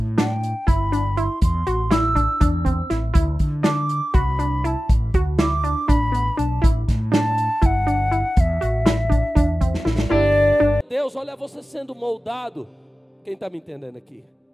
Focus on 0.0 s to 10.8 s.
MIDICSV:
0, 0, Header, 1, 6, 480
1, 0, Start_track
1, 0, Tempo, 496278
1, 1374, Time_signature, 7, 3, 24, 8
1, 10453, End_track
2, 0, Start_track
2, 0, Title_t, "Flute"
2, 0, Program_c, 0, 73
2, 184, Note_on_c, 0, 79, 67
2, 656, Note_on_c, 0, 83, 70
2, 670, Note_off_c, 0, 79, 0
2, 1131, Note_on_c, 0, 84, 76
2, 1146, Note_off_c, 0, 83, 0
2, 1373, Note_off_c, 0, 84, 0
2, 1387, Note_on_c, 0, 84, 79
2, 1860, Note_on_c, 0, 88, 84
2, 1875, Note_off_c, 0, 84, 0
2, 2397, Note_off_c, 0, 88, 0
2, 3528, Note_on_c, 0, 86, 81
2, 4009, Note_on_c, 0, 83, 81
2, 4023, Note_off_c, 0, 86, 0
2, 4510, Note_on_c, 0, 81, 67
2, 4525, Note_off_c, 0, 83, 0
2, 4743, Note_off_c, 0, 81, 0
2, 5220, Note_on_c, 0, 86, 87
2, 5689, Note_on_c, 0, 83, 80
2, 5703, Note_off_c, 0, 86, 0
2, 6170, Note_on_c, 0, 81, 67
2, 6184, Note_off_c, 0, 83, 0
2, 6413, Note_off_c, 0, 81, 0
2, 6909, Note_on_c, 0, 81, 86
2, 7408, Note_on_c, 0, 78, 81
2, 7423, Note_off_c, 0, 81, 0
2, 8128, Note_on_c, 0, 76, 71
2, 8143, Note_off_c, 0, 78, 0
2, 9552, Note_off_c, 0, 76, 0
2, 9768, Note_on_c, 0, 74, 111
2, 10453, Note_off_c, 0, 74, 0
2, 10453, End_track
3, 0, Start_track
3, 0, Title_t, "Synth arpeggio sound"
3, 0, Program_c, 1, 84
3, 171, Note_on_c, 1, 62, 77
3, 558, Note_off_c, 1, 62, 0
3, 646, Note_on_c, 1, 64, 76
3, 842, Note_off_c, 1, 64, 0
3, 893, Note_on_c, 1, 62, 67
3, 1086, Note_off_c, 1, 62, 0
3, 1135, Note_on_c, 1, 64, 69
3, 1521, Note_off_c, 1, 64, 0
3, 1613, Note_on_c, 1, 66, 71
3, 1806, Note_off_c, 1, 66, 0
3, 1843, Note_on_c, 1, 64, 81
3, 2040, Note_off_c, 1, 64, 0
3, 2083, Note_on_c, 1, 62, 72
3, 2280, Note_off_c, 1, 62, 0
3, 2327, Note_on_c, 1, 62, 73
3, 2523, Note_off_c, 1, 62, 0
3, 2560, Note_on_c, 1, 60, 69
3, 2759, Note_off_c, 1, 60, 0
3, 2805, Note_on_c, 1, 64, 72
3, 3002, Note_off_c, 1, 64, 0
3, 3034, Note_on_c, 1, 64, 83
3, 3428, Note_off_c, 1, 64, 0
3, 3514, Note_on_c, 1, 62, 87
3, 3908, Note_off_c, 1, 62, 0
3, 4002, Note_on_c, 1, 66, 81
3, 4201, Note_off_c, 1, 66, 0
3, 4245, Note_on_c, 1, 62, 63
3, 4442, Note_off_c, 1, 62, 0
3, 4491, Note_on_c, 1, 64, 73
3, 4879, Note_off_c, 1, 64, 0
3, 4977, Note_on_c, 1, 66, 77
3, 5169, Note_off_c, 1, 66, 0
3, 5212, Note_on_c, 1, 64, 79
3, 5406, Note_off_c, 1, 64, 0
3, 5452, Note_on_c, 1, 62, 73
3, 5647, Note_off_c, 1, 62, 0
3, 5689, Note_on_c, 1, 62, 80
3, 5885, Note_off_c, 1, 62, 0
3, 5920, Note_on_c, 1, 59, 59
3, 6120, Note_off_c, 1, 59, 0
3, 6165, Note_on_c, 1, 62, 65
3, 6362, Note_off_c, 1, 62, 0
3, 6399, Note_on_c, 1, 64, 83
3, 6792, Note_off_c, 1, 64, 0
3, 6884, Note_on_c, 1, 62, 83
3, 7275, Note_off_c, 1, 62, 0
3, 7367, Note_on_c, 1, 64, 76
3, 7564, Note_off_c, 1, 64, 0
3, 7609, Note_on_c, 1, 62, 67
3, 7805, Note_off_c, 1, 62, 0
3, 7848, Note_on_c, 1, 64, 64
3, 8237, Note_off_c, 1, 64, 0
3, 8328, Note_on_c, 1, 66, 72
3, 8524, Note_off_c, 1, 66, 0
3, 8566, Note_on_c, 1, 64, 81
3, 8763, Note_off_c, 1, 64, 0
3, 8797, Note_on_c, 1, 62, 66
3, 8998, Note_off_c, 1, 62, 0
3, 9047, Note_on_c, 1, 62, 77
3, 9244, Note_off_c, 1, 62, 0
3, 9293, Note_on_c, 1, 60, 57
3, 9487, Note_off_c, 1, 60, 0
3, 9528, Note_on_c, 1, 64, 68
3, 9724, Note_off_c, 1, 64, 0
3, 9772, Note_on_c, 1, 64, 78
3, 10159, Note_off_c, 1, 64, 0
3, 10253, Note_on_c, 1, 62, 88
3, 10453, Note_off_c, 1, 62, 0
3, 10453, End_track
4, 0, Start_track
4, 0, Title_t, "Hollow-body jazz guitar"
4, 0, Program_c, 2, 26
4, 9763, Note_on_c, 2, 58, 55
4, 9781, Note_on_c, 2, 62, 51
4, 9786, Note_on_c, 2, 67, 64
4, 10453, Note_off_c, 2, 58, 0
4, 10453, Note_off_c, 2, 62, 0
4, 10453, Note_off_c, 2, 67, 0
4, 10453, End_track
5, 0, Start_track
5, 0, Title_t, "Fretless electric bass"
5, 0, Program_c, 3, 35
5, 0, Note_on_c, 3, 45, 86
5, 508, Note_off_c, 3, 45, 0
5, 657, Note_on_c, 3, 31, 79
5, 1227, Note_off_c, 3, 31, 0
5, 1376, Note_on_c, 3, 40, 97
5, 1566, Note_off_c, 3, 40, 0
5, 1615, Note_on_c, 3, 33, 82
5, 2186, Note_off_c, 3, 33, 0
5, 2333, Note_on_c, 3, 40, 78
5, 2715, Note_off_c, 3, 40, 0
5, 2810, Note_on_c, 3, 33, 75
5, 3002, Note_off_c, 3, 33, 0
5, 3052, Note_on_c, 3, 38, 90
5, 3244, Note_off_c, 3, 38, 0
5, 3293, Note_on_c, 3, 50, 86
5, 3864, Note_off_c, 3, 50, 0
5, 4009, Note_on_c, 3, 36, 79
5, 4583, Note_off_c, 3, 36, 0
5, 4732, Note_on_c, 3, 33, 89
5, 4924, Note_off_c, 3, 33, 0
5, 4975, Note_on_c, 3, 38, 71
5, 5546, Note_off_c, 3, 38, 0
5, 5698, Note_on_c, 3, 33, 86
5, 6078, Note_off_c, 3, 33, 0
5, 6178, Note_on_c, 3, 35, 72
5, 6367, Note_off_c, 3, 35, 0
5, 6419, Note_on_c, 3, 33, 86
5, 6608, Note_off_c, 3, 33, 0
5, 6660, Note_on_c, 3, 45, 79
5, 7230, Note_off_c, 3, 45, 0
5, 7377, Note_on_c, 3, 31, 81
5, 7948, Note_off_c, 3, 31, 0
5, 8100, Note_on_c, 3, 40, 91
5, 8289, Note_off_c, 3, 40, 0
5, 8344, Note_on_c, 3, 33, 79
5, 8912, Note_off_c, 3, 33, 0
5, 9057, Note_on_c, 3, 40, 76
5, 9437, Note_off_c, 3, 40, 0
5, 9531, Note_on_c, 3, 33, 72
5, 9723, Note_off_c, 3, 33, 0
5, 9778, Note_on_c, 3, 31, 101
5, 10157, Note_off_c, 3, 31, 0
5, 10258, Note_on_c, 3, 31, 79
5, 10453, Note_off_c, 3, 31, 0
5, 10453, End_track
6, 0, Start_track
6, 0, Title_t, "Drums"
6, 176, Note_on_c, 9, 38, 87
6, 176, Note_on_c, 9, 42, 71
6, 273, Note_off_c, 9, 38, 0
6, 273, Note_off_c, 9, 42, 0
6, 420, Note_on_c, 9, 42, 42
6, 517, Note_off_c, 9, 42, 0
6, 657, Note_on_c, 9, 36, 92
6, 659, Note_on_c, 9, 42, 66
6, 754, Note_off_c, 9, 36, 0
6, 755, Note_off_c, 9, 42, 0
6, 901, Note_on_c, 9, 42, 53
6, 998, Note_off_c, 9, 42, 0
6, 1136, Note_on_c, 9, 42, 44
6, 1233, Note_off_c, 9, 42, 0
6, 1369, Note_on_c, 9, 42, 77
6, 1374, Note_on_c, 9, 36, 86
6, 1466, Note_off_c, 9, 42, 0
6, 1471, Note_off_c, 9, 36, 0
6, 1613, Note_on_c, 9, 42, 57
6, 1710, Note_off_c, 9, 42, 0
6, 1851, Note_on_c, 9, 38, 91
6, 1851, Note_on_c, 9, 42, 75
6, 1948, Note_off_c, 9, 38, 0
6, 1948, Note_off_c, 9, 42, 0
6, 2093, Note_on_c, 9, 36, 58
6, 2094, Note_on_c, 9, 42, 51
6, 2189, Note_off_c, 9, 36, 0
6, 2191, Note_off_c, 9, 42, 0
6, 2330, Note_on_c, 9, 42, 78
6, 2333, Note_on_c, 9, 36, 93
6, 2427, Note_off_c, 9, 42, 0
6, 2430, Note_off_c, 9, 36, 0
6, 2573, Note_on_c, 9, 42, 53
6, 2574, Note_on_c, 9, 36, 60
6, 2670, Note_off_c, 9, 36, 0
6, 2670, Note_off_c, 9, 42, 0
6, 2810, Note_on_c, 9, 38, 28
6, 2810, Note_on_c, 9, 42, 52
6, 2907, Note_off_c, 9, 38, 0
6, 2907, Note_off_c, 9, 42, 0
6, 3046, Note_on_c, 9, 42, 74
6, 3049, Note_on_c, 9, 36, 89
6, 3142, Note_off_c, 9, 42, 0
6, 3146, Note_off_c, 9, 36, 0
6, 3282, Note_on_c, 9, 42, 47
6, 3289, Note_on_c, 9, 36, 65
6, 3379, Note_off_c, 9, 42, 0
6, 3386, Note_off_c, 9, 36, 0
6, 3522, Note_on_c, 9, 38, 91
6, 3522, Note_on_c, 9, 42, 64
6, 3619, Note_off_c, 9, 38, 0
6, 3619, Note_off_c, 9, 42, 0
6, 3766, Note_on_c, 9, 42, 47
6, 3863, Note_off_c, 9, 42, 0
6, 4004, Note_on_c, 9, 42, 63
6, 4010, Note_on_c, 9, 36, 91
6, 4100, Note_off_c, 9, 42, 0
6, 4106, Note_off_c, 9, 36, 0
6, 4251, Note_on_c, 9, 42, 50
6, 4348, Note_off_c, 9, 42, 0
6, 4497, Note_on_c, 9, 42, 48
6, 4594, Note_off_c, 9, 42, 0
6, 4734, Note_on_c, 9, 36, 88
6, 4736, Note_on_c, 9, 42, 67
6, 4831, Note_off_c, 9, 36, 0
6, 4833, Note_off_c, 9, 42, 0
6, 4972, Note_on_c, 9, 42, 50
6, 4973, Note_on_c, 9, 36, 71
6, 5069, Note_off_c, 9, 42, 0
6, 5070, Note_off_c, 9, 36, 0
6, 5209, Note_on_c, 9, 38, 99
6, 5209, Note_on_c, 9, 42, 77
6, 5306, Note_off_c, 9, 38, 0
6, 5306, Note_off_c, 9, 42, 0
6, 5460, Note_on_c, 9, 42, 48
6, 5556, Note_off_c, 9, 42, 0
6, 5699, Note_on_c, 9, 36, 79
6, 5701, Note_on_c, 9, 42, 73
6, 5795, Note_off_c, 9, 36, 0
6, 5797, Note_off_c, 9, 42, 0
6, 5944, Note_on_c, 9, 42, 53
6, 6040, Note_off_c, 9, 42, 0
6, 6180, Note_on_c, 9, 42, 57
6, 6277, Note_off_c, 9, 42, 0
6, 6420, Note_on_c, 9, 36, 93
6, 6424, Note_on_c, 9, 42, 77
6, 6517, Note_off_c, 9, 36, 0
6, 6521, Note_off_c, 9, 42, 0
6, 6659, Note_on_c, 9, 36, 63
6, 6661, Note_on_c, 9, 38, 31
6, 6661, Note_on_c, 9, 42, 58
6, 6756, Note_off_c, 9, 36, 0
6, 6758, Note_off_c, 9, 38, 0
6, 6758, Note_off_c, 9, 42, 0
6, 6902, Note_on_c, 9, 38, 99
6, 6902, Note_on_c, 9, 42, 72
6, 6998, Note_off_c, 9, 38, 0
6, 6998, Note_off_c, 9, 42, 0
6, 7138, Note_on_c, 9, 42, 50
6, 7234, Note_off_c, 9, 42, 0
6, 7373, Note_on_c, 9, 42, 69
6, 7377, Note_on_c, 9, 36, 89
6, 7470, Note_off_c, 9, 42, 0
6, 7473, Note_off_c, 9, 36, 0
6, 7620, Note_on_c, 9, 42, 45
6, 7717, Note_off_c, 9, 42, 0
6, 7857, Note_on_c, 9, 42, 45
6, 7954, Note_off_c, 9, 42, 0
6, 8092, Note_on_c, 9, 42, 67
6, 8097, Note_on_c, 9, 36, 92
6, 8189, Note_off_c, 9, 42, 0
6, 8194, Note_off_c, 9, 36, 0
6, 8339, Note_on_c, 9, 42, 50
6, 8435, Note_off_c, 9, 42, 0
6, 8573, Note_on_c, 9, 38, 101
6, 8573, Note_on_c, 9, 42, 69
6, 8670, Note_off_c, 9, 38, 0
6, 8670, Note_off_c, 9, 42, 0
6, 8819, Note_on_c, 9, 36, 61
6, 8821, Note_on_c, 9, 42, 45
6, 8915, Note_off_c, 9, 36, 0
6, 8918, Note_off_c, 9, 42, 0
6, 9058, Note_on_c, 9, 36, 93
6, 9061, Note_on_c, 9, 42, 68
6, 9155, Note_off_c, 9, 36, 0
6, 9157, Note_off_c, 9, 42, 0
6, 9298, Note_on_c, 9, 36, 64
6, 9299, Note_on_c, 9, 42, 54
6, 9395, Note_off_c, 9, 36, 0
6, 9396, Note_off_c, 9, 42, 0
6, 9425, Note_on_c, 9, 38, 47
6, 9522, Note_off_c, 9, 38, 0
6, 9541, Note_on_c, 9, 38, 53
6, 9638, Note_off_c, 9, 38, 0
6, 9657, Note_on_c, 9, 38, 74
6, 9753, Note_off_c, 9, 38, 0
6, 10453, End_track
0, 0, End_of_file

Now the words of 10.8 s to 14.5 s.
Deus, olha você sendo moldado quem está me entendendo aqui?